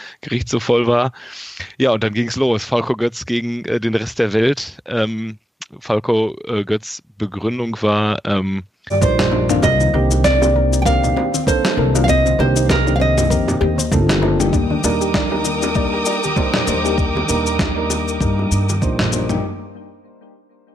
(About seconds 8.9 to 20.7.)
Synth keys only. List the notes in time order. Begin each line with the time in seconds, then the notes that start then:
9.01 G3 A#3 D4 D#4 C5
9.31 G3 A#3 D4 D#4 C5
9.49 D#3 A#3 C4 D4 F4
9.93 D3 D#3 A#3 C4 G4
10.41 D#3 A#3 C4 D4 G4
10.85 D#3 A#3 C4 D4 G4
11.46 D#3 A#3 C4 D4 A4
11.77 D#3 A#3 C4 D4 A4
11.95 D#3 A#3 C4 D4 F4
12.38 D#3 A#3 C4 D4 G4
12.86 D#3 A#3 C4 D4 G4
13.31 D3 D#3 A#3 C4 G4
13.92 D#3 A#3 C4 D4 A4
14.22 D#3 A#3 C4 D4 A4
14.39 G3 A#3 D4 D#4 G4
14.84 G3 A#3 D4 D#4 A#4
15.31 G3 A#3 D4 D#4 A#4
15.75 G3 A#3 D4 D#4 A#4
16.36 G3 A#3 D4 D#4 C5
16.67 G3 A#3 D4 D#4 C5
16.84 G3 A#3 D4 D#4 G4
17.28 G3 A#3 D4 D#4 A#4
17.76 G3 A#3 D4 D#4 A#4
18.21 G3 A#3 D4 D#4 A#4
18.81 G3 A#3 D4 D#4 C5
19.11 G3 A#3 D4 D#4 C5
19.29 G3 A#3 D4 D#4 G4